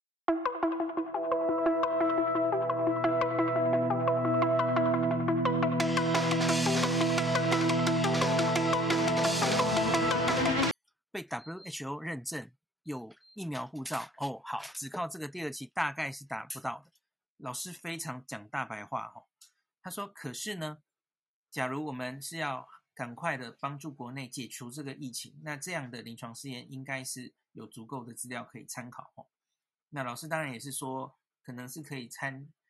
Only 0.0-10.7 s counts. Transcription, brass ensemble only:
0, 0, Header, 1, 2, 480
1, 0, Start_track
1, 0, Tempo, 344828
1, 391, Time_signature, 4, 2, 24, 8
1, 14911, End_track
2, 0, Start_track
2, 0, Title_t, "Brass ensemble"
2, 0, Program_c, 0, 61
2, 1592, Note_on_c, 0, 64, 90
2, 1592, Note_on_c, 0, 71, 82
2, 1592, Note_on_c, 0, 76, 104
2, 3483, Note_off_c, 0, 64, 0
2, 3483, Note_off_c, 0, 71, 0
2, 3483, Note_off_c, 0, 76, 0
2, 3512, Note_on_c, 0, 64, 92
2, 3512, Note_on_c, 0, 71, 83
2, 3512, Note_on_c, 0, 76, 103
2, 5403, Note_off_c, 0, 64, 0
2, 5403, Note_off_c, 0, 71, 0
2, 5403, Note_off_c, 0, 76, 0
2, 5432, Note_on_c, 0, 64, 93
2, 5432, Note_on_c, 0, 71, 86
2, 5432, Note_on_c, 0, 76, 106
2, 7323, Note_off_c, 0, 64, 0
2, 7323, Note_off_c, 0, 71, 0
2, 7323, Note_off_c, 0, 76, 0
2, 7712, Note_on_c, 0, 64, 80
2, 7712, Note_on_c, 0, 71, 72
2, 7712, Note_on_c, 0, 76, 83
2, 9255, Note_off_c, 0, 64, 0
2, 9255, Note_off_c, 0, 71, 0
2, 9255, Note_off_c, 0, 76, 0
2, 9272, Note_on_c, 0, 64, 94
2, 9272, Note_on_c, 0, 71, 86
2, 9272, Note_on_c, 0, 76, 104
2, 11163, Note_off_c, 0, 64, 0
2, 11163, Note_off_c, 0, 71, 0
2, 11163, Note_off_c, 0, 76, 0
2, 11192, Note_on_c, 0, 64, 93
2, 11192, Note_on_c, 0, 71, 83
2, 11192, Note_on_c, 0, 76, 106
2, 13083, Note_off_c, 0, 64, 0
2, 13083, Note_off_c, 0, 71, 0
2, 13083, Note_off_c, 0, 76, 0
2, 13112, Note_on_c, 0, 64, 95
2, 13112, Note_on_c, 0, 71, 89
2, 13112, Note_on_c, 0, 76, 105
2, 14911, Note_off_c, 0, 64, 0
2, 14911, Note_off_c, 0, 71, 0
2, 14911, Note_off_c, 0, 76, 0
2, 14911, End_track
0, 0, End_of_file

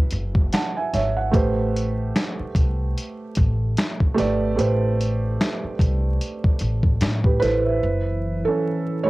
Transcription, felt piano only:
0, 0, Header, 1, 2, 480
1, 0, Start_track
1, 0, Tempo, 810811
1, 790, Time_signature, 4, 2, 24, 8
1, 5383, End_track
2, 0, Start_track
2, 0, Title_t, "Felt piano"
2, 0, Program_c, 0, 0
2, 0, Control_c, 0, 64, 127
2, 0, Note_on_c, 0, 54, 90
2, 0, Note_on_c, 0, 64, 84
2, 0, Note_on_c, 0, 68, 75
2, 0, Note_on_c, 0, 71, 94
2, 312, Note_on_c, 0, 81, 63
2, 315, Note_on_c, 0, 78, 56
2, 445, Note_off_c, 0, 81, 0
2, 447, Note_off_c, 0, 78, 0
2, 454, Note_on_c, 0, 80, 68
2, 458, Note_on_c, 0, 76, 59
2, 547, Note_off_c, 0, 80, 0
2, 548, Note_off_c, 0, 76, 0
2, 559, Note_on_c, 0, 76, 80
2, 560, Note_on_c, 0, 73, 61
2, 689, Note_off_c, 0, 76, 0
2, 690, Note_off_c, 0, 73, 0
2, 690, Note_on_c, 0, 78, 63
2, 778, Note_on_c, 0, 57, 82
2, 787, Note_on_c, 0, 67, 80
2, 794, Note_off_c, 0, 71, 0
2, 794, Note_on_c, 0, 71, 71
2, 799, Control_c, 0, 64, 0
2, 800, Note_off_c, 0, 64, 0
2, 802, Note_off_c, 0, 54, 0
2, 804, Note_on_c, 0, 72, 83
2, 805, Note_off_c, 0, 68, 0
2, 886, Control_c, 0, 64, 127
2, 919, Note_off_c, 0, 78, 0
2, 1457, Note_off_c, 0, 57, 0
2, 1462, Note_off_c, 0, 67, 0
2, 1465, Note_off_c, 0, 71, 0
2, 1470, Note_off_c, 0, 72, 0
2, 2452, Note_on_c, 0, 57, 91
2, 2461, Note_on_c, 0, 67, 83
2, 2473, Note_on_c, 0, 71, 77
2, 2482, Note_on_c, 0, 74, 106
2, 2640, Note_off_c, 0, 57, 0
2, 2645, Note_off_c, 0, 67, 0
2, 2650, Note_off_c, 0, 71, 0
2, 2655, Note_off_c, 0, 74, 0
2, 2698, Note_on_c, 0, 57, 83
2, 2707, Note_on_c, 0, 67, 72
2, 2714, Note_on_c, 0, 71, 78
2, 2725, Note_on_c, 0, 72, 89
2, 3377, Note_off_c, 0, 57, 0
2, 3382, Note_off_c, 0, 67, 0
2, 3385, Note_off_c, 0, 71, 0
2, 3391, Note_off_c, 0, 72, 0
2, 4292, Note_on_c, 0, 71, 62
2, 4297, Note_on_c, 0, 67, 54
2, 4370, Note_off_c, 0, 71, 0
2, 4379, Note_on_c, 0, 71, 108
2, 4388, Note_off_c, 0, 67, 0
2, 4389, Note_on_c, 0, 72, 76
2, 4391, Note_on_c, 0, 69, 65
2, 4394, Note_on_c, 0, 64, 74
2, 4524, Note_off_c, 0, 72, 0
2, 4525, Note_off_c, 0, 69, 0
2, 4532, Note_on_c, 0, 76, 61
2, 4534, Note_on_c, 0, 72, 50
2, 4637, Control_c, 0, 64, 0
2, 4723, Control_c, 0, 64, 127
2, 4760, Note_off_c, 0, 76, 0
2, 4761, Note_off_c, 0, 72, 0
2, 4983, Note_off_c, 0, 71, 0
2, 4990, Note_off_c, 0, 64, 0
2, 5002, Note_on_c, 0, 69, 85
2, 5019, Note_on_c, 0, 61, 60
2, 5330, Note_off_c, 0, 61, 0
2, 5349, Note_on_c, 0, 73, 96
2, 5354, Note_on_c, 0, 52, 56
2, 5354, Note_on_c, 0, 56, 55
2, 5356, Note_off_c, 0, 69, 0
2, 5360, Note_on_c, 0, 57, 62
2, 5363, Note_on_c, 0, 64, 77
2, 5383, Note_off_c, 0, 52, 0
2, 5383, Note_off_c, 0, 56, 0
2, 5383, Note_off_c, 0, 57, 0
2, 5383, Note_off_c, 0, 64, 0
2, 5383, Note_off_c, 0, 73, 0
2, 5383, End_track
0, 0, End_of_file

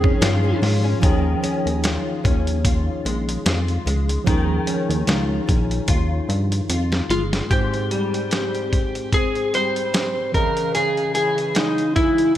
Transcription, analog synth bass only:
0, 0, Header, 1, 2, 480
1, 0, Start_track
1, 0, Tempo, 809717
1, 609, Time_signature, 4, 2, 24, 8
1, 7336, End_track
2, 0, Start_track
2, 0, Title_t, "Analog synth bass"
2, 0, Program_c, 0, 38
2, 0, Note_on_c, 0, 41, 92
2, 80, Note_off_c, 0, 41, 0
2, 126, Note_on_c, 0, 43, 92
2, 320, Note_off_c, 0, 43, 0
2, 369, Note_on_c, 0, 44, 98
2, 561, Note_off_c, 0, 44, 0
2, 610, Note_on_c, 0, 39, 92
2, 802, Note_off_c, 0, 39, 0
2, 983, Note_on_c, 0, 39, 94
2, 1174, Note_off_c, 0, 39, 0
2, 1333, Note_on_c, 0, 39, 79
2, 1716, Note_off_c, 0, 39, 0
2, 1811, Note_on_c, 0, 34, 110
2, 2002, Note_off_c, 0, 34, 0
2, 2051, Note_on_c, 0, 41, 93
2, 2242, Note_off_c, 0, 41, 0
2, 2289, Note_on_c, 0, 37, 88
2, 2481, Note_off_c, 0, 37, 0
2, 2532, Note_on_c, 0, 39, 92
2, 2723, Note_off_c, 0, 39, 0
2, 2899, Note_on_c, 0, 39, 99
2, 2987, Note_off_c, 0, 39, 0
2, 3008, Note_on_c, 0, 37, 81
2, 3201, Note_off_c, 0, 37, 0
2, 3252, Note_on_c, 0, 34, 81
2, 3443, Note_off_c, 0, 34, 0
2, 3488, Note_on_c, 0, 39, 79
2, 3681, Note_off_c, 0, 39, 0
2, 3727, Note_on_c, 0, 43, 90
2, 3920, Note_off_c, 0, 43, 0
2, 3967, Note_on_c, 0, 41, 91
2, 4160, Note_off_c, 0, 41, 0
2, 4205, Note_on_c, 0, 31, 77
2, 4399, Note_off_c, 0, 31, 0
2, 7336, End_track
0, 0, End_of_file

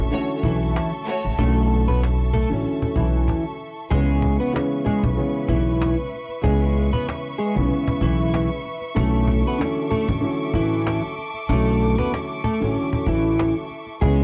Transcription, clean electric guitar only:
0, 0, Header, 1, 2, 480
1, 0, Start_track
1, 0, Tempo, 631579
1, 1053, Time_signature, 4, 2, 24, 8
1, 10818, End_track
2, 0, Start_track
2, 0, Title_t, "Clean electric guitar"
2, 0, Program_c, 0, 27
2, 339, Note_on_c, 0, 64, 75
2, 345, Note_on_c, 0, 52, 68
2, 688, Note_off_c, 0, 64, 0
2, 691, Note_off_c, 0, 52, 0
2, 1054, Note_on_c, 0, 69, 108
2, 1060, Note_on_c, 0, 57, 84
2, 1406, Note_off_c, 0, 69, 0
2, 1409, Note_off_c, 0, 57, 0
2, 1428, Note_on_c, 0, 71, 79
2, 1434, Note_on_c, 0, 59, 61
2, 1523, Note_off_c, 0, 71, 0
2, 1526, Note_off_c, 0, 59, 0
2, 1773, Note_on_c, 0, 69, 84
2, 1779, Note_on_c, 0, 57, 64
2, 1894, Note_off_c, 0, 69, 0
2, 1897, Note_off_c, 0, 57, 0
2, 2258, Note_on_c, 0, 64, 78
2, 2264, Note_on_c, 0, 52, 61
2, 2608, Note_off_c, 0, 64, 0
2, 2611, Note_off_c, 0, 52, 0
2, 2967, Note_on_c, 0, 68, 108
2, 2973, Note_on_c, 0, 56, 85
2, 3322, Note_off_c, 0, 68, 0
2, 3325, Note_off_c, 0, 56, 0
2, 3344, Note_on_c, 0, 71, 79
2, 3349, Note_on_c, 0, 59, 61
2, 3440, Note_off_c, 0, 71, 0
2, 3443, Note_off_c, 0, 59, 0
2, 3692, Note_on_c, 0, 68, 85
2, 3699, Note_on_c, 0, 56, 67
2, 3814, Note_off_c, 0, 68, 0
2, 3817, Note_off_c, 0, 56, 0
2, 4174, Note_on_c, 0, 64, 82
2, 4180, Note_on_c, 0, 52, 63
2, 4525, Note_off_c, 0, 64, 0
2, 4529, Note_off_c, 0, 52, 0
2, 4891, Note_on_c, 0, 68, 103
2, 4898, Note_on_c, 0, 56, 84
2, 5244, Note_off_c, 0, 68, 0
2, 5248, Note_off_c, 0, 56, 0
2, 5266, Note_on_c, 0, 71, 80
2, 5272, Note_on_c, 0, 59, 62
2, 5361, Note_off_c, 0, 71, 0
2, 5365, Note_off_c, 0, 59, 0
2, 5611, Note_on_c, 0, 68, 81
2, 5617, Note_on_c, 0, 56, 66
2, 5733, Note_off_c, 0, 68, 0
2, 5736, Note_off_c, 0, 56, 0
2, 6097, Note_on_c, 0, 64, 79
2, 6103, Note_on_c, 0, 52, 65
2, 6447, Note_off_c, 0, 64, 0
2, 6450, Note_off_c, 0, 52, 0
2, 6809, Note_on_c, 0, 69, 102
2, 6815, Note_on_c, 0, 57, 85
2, 7163, Note_off_c, 0, 69, 0
2, 7166, Note_off_c, 0, 57, 0
2, 7199, Note_on_c, 0, 71, 84
2, 7204, Note_on_c, 0, 59, 65
2, 7289, Note_off_c, 0, 71, 0
2, 7292, Note_off_c, 0, 59, 0
2, 7528, Note_on_c, 0, 69, 85
2, 7534, Note_on_c, 0, 57, 63
2, 7651, Note_off_c, 0, 69, 0
2, 7654, Note_off_c, 0, 57, 0
2, 8018, Note_on_c, 0, 64, 81
2, 8025, Note_on_c, 0, 52, 68
2, 8368, Note_off_c, 0, 64, 0
2, 8371, Note_off_c, 0, 52, 0
2, 8736, Note_on_c, 0, 69, 112
2, 8741, Note_on_c, 0, 57, 91
2, 9086, Note_off_c, 0, 69, 0
2, 9089, Note_off_c, 0, 57, 0
2, 9110, Note_on_c, 0, 71, 82
2, 9116, Note_on_c, 0, 59, 64
2, 9204, Note_off_c, 0, 71, 0
2, 9207, Note_off_c, 0, 59, 0
2, 9454, Note_on_c, 0, 69, 86
2, 9461, Note_on_c, 0, 57, 66
2, 9575, Note_off_c, 0, 69, 0
2, 9578, Note_off_c, 0, 57, 0
2, 9940, Note_on_c, 0, 64, 81
2, 9947, Note_on_c, 0, 52, 63
2, 10289, Note_off_c, 0, 64, 0
2, 10292, Note_off_c, 0, 52, 0
2, 10649, Note_on_c, 0, 68, 109
2, 10656, Note_on_c, 0, 56, 86
2, 10818, Note_off_c, 0, 56, 0
2, 10818, Note_off_c, 0, 68, 0
2, 10818, End_track
0, 0, End_of_file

